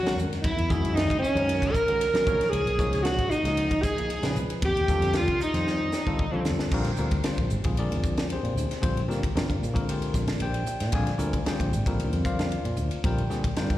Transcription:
Already playing: F#4
0.03 D#3 F#3 G#3 C#4 F#4 A#4, snare, ride
0.16 F#2, hi-hat pedal
0.33 snare, ride
0.42 F#2 E4, kick, ride
0.56 E2, ride
0.69 D#3 G#3 C#4 F#4 G#4, kick, hi-hat pedal
0.82 F#2, ride
0.94 D#4, snare, ride
1.10 C#2, kick, ride
1.19 C#4, muted fretless electric bass stroke
1.24 hi-hat pedal
1.35 F#2 D#3 G#3 C#4 F#4 A#4, ride
1.49 ride
1.62 kick, ride
1.72 A#4, kick, hi-hat pedal
1.88 D#3 G#3 C#4 F#4 A#4, ride
2.01 snare, ride
2.14 D#3 F#3 G#3 C#4 F#4 G#4, snare, ride
2.26 C#2 F3 A#3 D#4 G#4 C#5, kick, hi-hat pedal
2.41 muted fretless electric bass stroke, snare, ride
2.50 C#2 G#4, ride
2.66 B1, ride
2.79 F3 A#3 D#4 G#4 C#5, kick, hi-hat pedal
2.92 C#2, snare, ride
3.03 F#4, snare, ride
3.18 G#1, kick, ride
3.30 D#4, muted fretless electric bass stroke, hi-hat pedal
3.44 C#2 F3 A#3 D#4 G#4 D#5, snare, ride
3.57 ride
3.71 kick, ride
3.83 G#4, kick, hi-hat pedal
3.97 F3 A#3 D#4 G#4 D#5, ride
4.10 ride
4.22 A#2 C#3 F3 D#4 G#4 B4, snare, ride
4.35 C#2, hi-hat pedal
4.49 muted fretless electric bass stroke, ride
4.62 F2 G4, kick, ride
4.76 D#2, ride
4.88 D3 G3 C4 F4 A4, kick, hi-hat pedal
5.01 F2, snare, ride
5.13 F4, snare, ride
5.18 F4
5.27 C2, kick, ride
5.40 D#4, muted fretless electric bass stroke, hi-hat pedal
5.54 F2 D#3 G3 C4 F4 C5, snare, ride
5.67 snare
5.92 snare, hi-hat pedal
6.06 D3 G3 C4 F4 A4, kick
6.19 kick
6.32 D3 F3 G3 C4 F4 A4
6.45 F2, snare, hi-hat pedal
6.59 muted fretless electric bass stroke, snare
6.71 A#1 D3 G3 C4 F4 A#4, kick, crash
6.85 snare, ride
6.96 D2 D3 G3 C4 F4 A#4, hi-hat pedal
7.11 kick, ride
7.24 D3 G3 C4 F4 G4 G#4 C5, muted fretless electric bass stroke, snare, ride
7.38 A#1, kick, ride
7.50 G#1, hi-hat pedal
7.64 A#1 D3 G#3 C4 F4 G#4, kick, ride
7.77 D4 G#4 A#4 D5, ride
7.91 F2, ride
8.04 kick, hi-hat pedal
8.17 snare, ride
8.30 C4 G4 G#4 C5, ride
8.43 A#2, ride
8.55 D2, hi-hat pedal
8.71 snare, ride
8.81 A#1 D3 G3 C4 F4 C5, kick, ride
8.97 ride
9.08 A#2 D3 G3 A#3 C4 F4 G4 A#4, snare, hi-hat pedal
9.23 kick, ride
9.35 G2 D3 G3 C4 F4 A#4, snare, ride
9.50 kick, ride
9.61 A#2, hi-hat pedal
9.74 D3 G#3 C4 F4 A#4, kick, ride
9.89 C4 G4 G#4 C5, ride
10.01 muted fretless electric bass stroke, ride
10.14 A#1, kick, snare, hi-hat pedal
10.28 snare, ride
10.40 A#1 G4 C5 D5 G5, ride
10.54 ride
10.66 muted fretless electric bass stroke, hi-hat pedal
10.80 A#2, snare, ride
10.92 A#1 D3 G3 C4 F4 G#4 D5 F5 G#5, kick, ride
11.07 snare, ride
11.18 D2 D3 G3 C4 F4 A#4, hi-hat pedal
11.33 kick, ride
11.46 D3 G3 C4 F4 G4 G#4 C5 D5 G5, muted fretless electric bass stroke, snare, ride
11.60 A#1, kick, ride
11.72 G#1, hi-hat pedal
11.86 A#1 D3 G3 C4 F4 A#4, kick, ride
12.00 ride
12.12 F2, ride
12.25 F4 C5 D5 F5, kick, hi-hat pedal
12.39 snare, ride
12.52 ride
12.65 A#2, ride
12.77 D2, hi-hat pedal
12.91 ride
13.04 A#1 D3 G3 C4 F4 G4 A#4 C5 D5 G5, kick, ride
13.18 ride
13.29 A#2 D3 G3 C4 F4 G#4, snare, hi-hat pedal
13.44 muted fretless electric bass stroke, kick, ride
13.56 G2 D3 G3 C4 F4 G4 A#4 C5 D5 G5, snare, ride
13.70 kick, ride

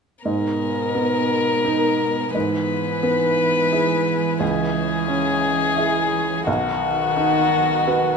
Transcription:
0.25 G#2 B2 B3 A#4 D#5
0.95 B3
1.65 D#4 A#4
2.34 G#2 E3 G#4 B4 E5
3.03 B3
3.72 E4 G#4
4.40 C#2 C#4 G#4
5.08 C#4
5.77 E4 G#4
6.46 B1 D#3 D#4 F#4 D#5
7.17 D#4
7.87 F#4 B4

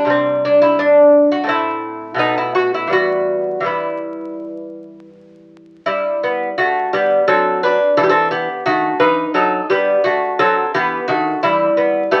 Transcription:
Already playing: D4
0.05 C3 G3
0.10 C4
0.45 D4
0.62 E4
0.79 D4
1.32 F#4
1.44 A2 A3 C4
1.49 E4
2.14 B2 A3 B3
2.19 D#4
2.38 E4
2.55 F#4
2.74 E4
2.87 E3 G3 B3
2.92 F#4
3.60 E3 G3 B3
3.66 E4
5.86 G3 E4
6.23 B3
6.58 A3 F#4
6.93 G3 B3 G4
7.28 F#3 C4 A4
7.63 D4 B4
7.97 E3 A4
8.03 G4
8.09 C4 A4
8.31 B3 G4
8.66 D#3 A3 F#4
9.00 E3 D#4 B4
9.34 F#3 D#4 A4
9.70 G3 B3 G4
10.04 A3 F#4
10.39 F#3 C4 A4
10.74 E3 B3 G4
11.08 D#3 A3 F#4
11.43 E3 G3 E4
11.77 B3
12.11 A3 B3 G4

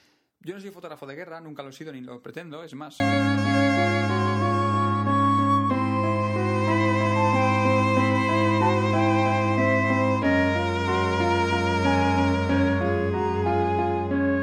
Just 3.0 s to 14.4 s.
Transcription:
Already playing: G#2 C#3 A#3 C#4 C#5 F5
3.13 C#4
3.44 C#4 F5
3.77 F4
4.09 F#4 C6
4.41 F4 C#6
4.74 F4
5.05 C#4 C#6
5.39 C#4
5.70 G#2 C3 C4 E4 C5 C6
6.03 E4
6.36 F#4
6.66 E4 B5
7.01 E4
7.16 A5
7.31 C4 A5
7.36 G5
7.65 C4
7.97 C4 B5
8.29 E4
8.61 F#4 A5
8.93 E4 G5
9.26 E4
9.56 C4 E5
9.90 C4
10.22 F#2 C#3 F#3 G#3 C#4 A#4 D#5
10.55 F4
10.86 F#4 C6
11.18 F4 A#5
11.52 F4
11.83 C#4 G#5 A#5
12.17 C#4
12.48 C#4 C#5
12.81 F4 G#4
13.13 F#4 A#5
13.45 F4 G#5
13.78 F4
14.11 C#4 C#5

